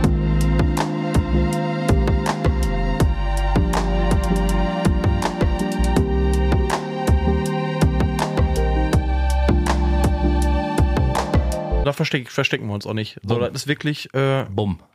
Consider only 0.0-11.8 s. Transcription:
Already playing: string section C4
0.03 analog synth bass A#1, synth keys D#3 G#3 A#3 C4 F4, string section C5 F5 A#5, kick, closed hi-hat
0.41 closed hi-hat
0.59 synth keys D#3 G#3 A#3 C4 D4, kick
0.77 clap, closed hi-hat
1.14 analog synth bass C2, kick, closed hi-hat
1.32 synth keys D#3 G#3 A#3 C4 F4
1.53 closed hi-hat
1.88 analog synth bass A#1, synth keys D#3 G#3 A#3 C4 G4, kick, closed hi-hat
2.08 kick
2.26 clap, closed hi-hat
2.45 analog synth bass C2, kick, cross-stick
2.63 analog synth bass F1, closed hi-hat
3.00 analog synth bass G1, string section F4 D5 G5, kick, closed hi-hat
3.37 closed hi-hat
3.55 synth keys F3 G3 A#3 D4 G4, kick
3.73 clap, closed hi-hat
4.11 kick, closed hi-hat
4.24 closed hi-hat
4.29 synth keys F3 G3 A#3 D4 G4
4.36 closed hi-hat
4.49 closed hi-hat
4.85 analog synth bass G1, synth keys F3 G3 A#3 D4 F4, kick, closed hi-hat
5.04 analog synth bass G2, kick
5.22 analog synth bass G1, clap, closed hi-hat
5.41 analog synth bass G1, kick, cross-stick
5.59 synth keys F3 G3 A#3 D4 G4, closed hi-hat, open hi-hat
5.72 closed hi-hat
5.78 analog synth bass A#1
5.84 closed hi-hat
5.96 analog synth bass C2, synth keys D#3 G3 A#3 C4 G4, string section C5, kick, closed hi-hat
6.33 closed hi-hat
6.51 synth keys D#3 G3 A#3 C4 F#4, kick
6.60 synth keys G4
6.70 clap, closed hi-hat
7.07 analog synth bass D2, kick, closed hi-hat
7.26 synth keys D#3 G3 A#3 C4 G4
7.46 closed hi-hat
7.81 analog synth bass C2, synth keys D#3 G3 A#3 C4 G4, kick, closed hi-hat
8.00 kick
8.19 synth keys C5 D#5, clap, closed hi-hat
8.37 analog synth bass D2, synth keys C5, kick, cross-stick
8.56 analog synth bass A#1, synth keys G4 A#4, closed hi-hat
8.75 synth keys D#4 G4
8.93 analog synth bass C2, string section D5 A5, kick, closed hi-hat
9.30 closed hi-hat
9.48 synth keys D#3 G3 A3 D4 F4, kick
9.66 clap, closed hi-hat
10.04 kick, closed hi-hat
10.22 synth keys D#3 G3 A3 D4 F4
10.42 closed hi-hat
10.78 analog synth bass C2, kick, closed hi-hat
10.97 analog synth bass C3, synth keys A4 C5, kick
11.15 analog synth bass C2, synth keys C5 D#5, clap, closed hi-hat
11.34 analog synth bass C2, synth keys D5 F5, kick, cross-stick
11.52 synth keys C5 D#5, closed hi-hat
11.71 analog synth bass A1, synth keys A4 C5

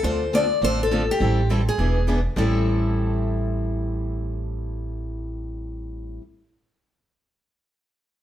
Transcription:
0.03 upright bass D2, steel-string acoustic guitar D3 F3 A3 C4 D4 F4 A4 C5
0.33 steel-string acoustic guitar D3 F3 A3 C4 D4 F4 A4 D5
0.61 upright bass A1, steel-string acoustic guitar D3 F3 A3 C4 D4 F4 A4 C5
0.83 steel-string acoustic guitar A4
0.91 steel-string acoustic guitar D3 F3 A3 C4 D4 F4 A4
1.11 steel-string acoustic guitar G4
1.20 upright bass A1, steel-string acoustic guitar E3 G3 C4 E4 A4
1.49 steel-string acoustic guitar E3 G3 C4 E4 A4
1.69 steel-string acoustic guitar G#4
1.78 upright bass E1, steel-string acoustic guitar E3 B3 D4 G#4 B4
2.07 steel-string acoustic guitar E3 B3 D4 G#4 B4
2.36 upright bass A1, steel-string acoustic guitar A2 E3 G3 C4 E4 A4

